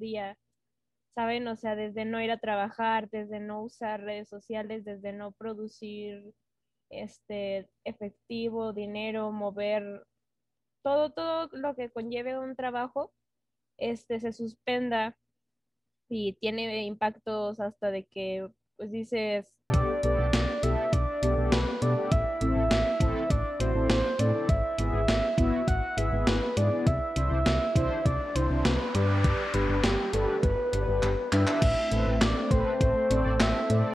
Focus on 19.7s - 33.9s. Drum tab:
CC |----------------|----------------|----------------|----------------|
HH |x-x-x-x-x-x-x-x-|x-x-x-x-x-x-x-x-|x-x-x-x-x-x-x-x-|x-x-x-x-x-x-x-x-|
CP |----------------|----------------|----------------|----------------|
SD |----o-------o---|----o-------o---|----o-------o---|----o-------o---|
BD |o-------o-------|o-----o-o-------|o-----o-o-------|o-----o-o-------|

CC |----------------|x---------------|
HH |x-x-x-x-x-x-x-x-|x-x-x-x-x-x-x-x-|
CP |------------x-xx|----x-------x---|
SD |----o-----------|----o-------o---|
BD |o-------o-------|o-----o-o-------|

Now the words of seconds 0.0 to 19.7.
día ¿saben? O sea, desde no ir a trabajar, desde no usar redes sociales, desde no producir este efectivo, dinero, mover todo, todo lo que conlleve un trabajo, este se suspenda y tiene impactos hasta de que, pues dices,